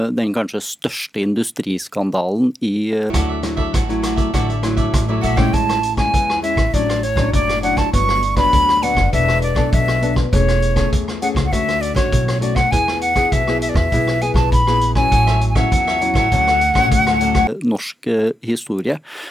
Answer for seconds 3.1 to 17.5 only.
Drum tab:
HH |x-x-xxxxxxxxx-x-|xxxxx-xxxxxxxxxx|x-xxx-x-x-x-x-x-|xxxxx-xxxxxxxxxx|
SD |r-r-r-r-r-r-r--r|-r-r-r-r-r-r-r-r|-r-r-r-r-r-r-r-r|-r-r-r-r-r-r-r-r|
BD |o--oo--oo--oo--o|o--oo--oo--oo--o|o--oo--oo--oo--o|o--oo--oo--oo--o|

HH |x-xxx-x-x-x-x-x-|xxxxx-xxxxxxxxxx|
SD |-r-r-r-r-r-r-r-r|-r-r-r-r-r-r-r-r|
BD |o--oo--oo--oo--o|o--oo--oo--oo--o|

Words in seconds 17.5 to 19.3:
norsk historie.